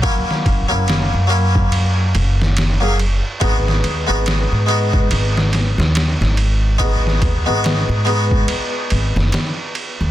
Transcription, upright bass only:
X:1
M:4/4
L:1/16
Q:"Swing 16ths" 1/4=71
K:G#m
V:1 name="Upright bass" clef=bass
z2 F,,, F,,,2 F,,4- F,, F,,,4- F,,, z | G,,,2 D,, G,,,2 G,,3 G,,,3 D,,2 G,,,3- | G,,,2 D,, G,,,2 G,,3 z2 G,,, F,,, z3 D,, |]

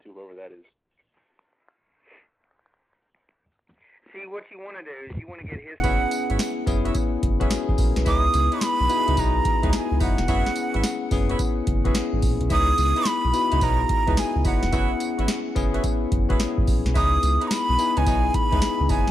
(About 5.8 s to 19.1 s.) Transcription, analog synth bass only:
X:1
M:4/4
L:1/16
Q:"Swing 16ths" 1/4=108
K:C#dor
V:1 name="Analog synth bass" clef=bass
F,,, z2 G,,, z2 F,,,2 z2 F,,,2 z G,,, A,,, B,,, | C,,2 C,, z2 B,,, z C,, B,,,2 z C,, z C,, F,,, E,,, | F,,, z2 G,,, z2 F,,,2 z2 F,,,2 z G,,, A,,, B,,, | C,,2 C,, z2 B,,, z C,, B,,,2 z C,, z C,, F,,, E,,, |
F,,, z2 G,,, z2 F,,,2 z2 F,,,2 z G,,, A,,, B,,, | C,,2 C,, z2 B,,, z C,, B,,,2 z C,, z C,, F,,, z |]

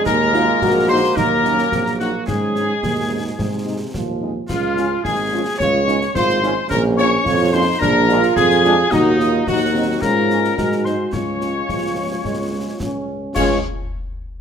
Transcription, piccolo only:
X:1
M:2/4
L:1/8
Q:1/4=108
K:Db
V:1 name="Piccolo"
b3 c' | b3 g | a4- | a2 z2 |
f2 a2 | d'2 c'2 | b d'2 c' | b2 a2 |
e2 g2 | b3 c' | d'4- | d'3 z |
d' z3 |]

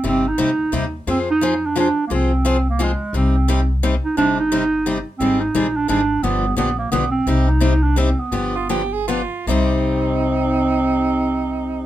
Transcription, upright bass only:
X:1
M:3/4
L:1/8
Q:"Swing" 1/4=174
K:Cm
V:1 name="Upright bass" clef=bass
G,,,2 D,,2 E,,2 | F,,6 | C,,6 | C,,6 |
G,,,6 | A,,,2 B,,,2 A,,,2 | G,,,2 ^A,,,2 =B,,,2 | C,,6 |
G,,,6 | C,,6- | C,,6 |]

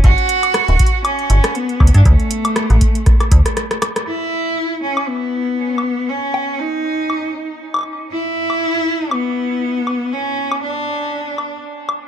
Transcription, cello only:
X:1
M:4/4
L:1/16
Q:"Swing 16ths" 1/4=119
K:D
V:1 name="Cello"
F8 C4 B,3 D | A,12 z4 | E6 C2 B,8 | C4 ^D8 z4 |
E8 B,8 | C4 D8 z4 |]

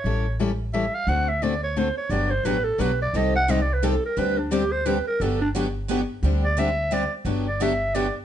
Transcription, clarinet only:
X:1
M:3/4
L:1/8
Q:"Swing" 1/4=174
K:G
V:1 name="Clarinet"
^c2 z2 e =f | f e d ^c =c ^c | d c B A B d | _e f (3e d B A _B |
B D G c B _B | A D z4 | z d e2 d z | z d e2 d z |]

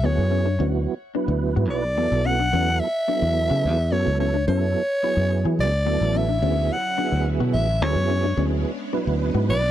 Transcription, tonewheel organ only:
X:1
M:7/8
L:1/16
Q:1/4=108
K:Bdor
V:1 name="Tonewheel organ"
[F,B,EG]4 [F,B,EF]2 z2 [F,B,EB]4- [F,B,EB] z | [F,B,EA]4 [F,B,EA]2 z2 [F,B,EA]4- [F,B,EA] z | [F,B,EA]4 [F,B,EA]2 z2 [F,B,EG]4- [F,B,EG] z | [F,B,EA]4 [F,B,EG]2 z2 [F,B,EG]4- [F,B,EG] z |
[F,B,EG]4 [F,B,EG]2 z2 [F,B,EB]4- [F,B,EB] z |]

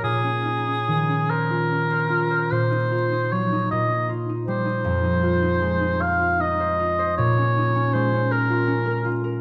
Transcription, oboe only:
X:1
M:6/8
L:1/8
Q:3/8=51
K:Bbm
V:1 name="Oboe"
A3 B3 | c2 d e z c- | c3 f e2 | d2 c B2 z |]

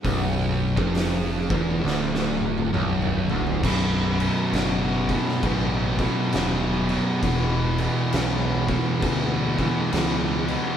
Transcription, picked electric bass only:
X:1
M:4/4
L:1/16
Q:"Swing" 1/4=67
K:Bm
V:1 name="Picked electric bass" clef=bass
B,,,,3 ^E,,,3 =E,,,2 D,,,4 B,,,,2 D,,,2 | B,,,,4 F,,,4 A,,,4 ^D,,,4 | E,,,4 B,,,4 D,,4 C,,4 |]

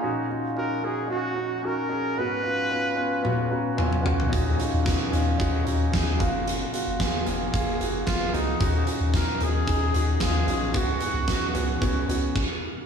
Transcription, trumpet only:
X:1
M:4/4
L:1/8
Q:1/4=112
K:Ebm
V:1 name="Trumpet"
E z B A G2 B2 | c6 z2 | z8 | z6 F E- |
E z B A3 A2 | G6 z2 |]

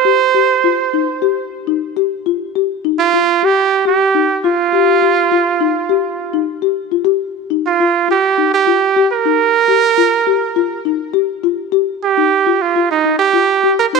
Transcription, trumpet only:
X:1
M:4/4
L:1/16
Q:"Swing 16ths" 1/4=103
K:Eb
V:1 name="Trumpet"
c8- c2 z6 | z4 F3 G3 G4 F2- | F12 z4 | z4 F3 G3 G4 B2- |
B8- B2 z6 | z2 G4 F2 E2 G4 B c |]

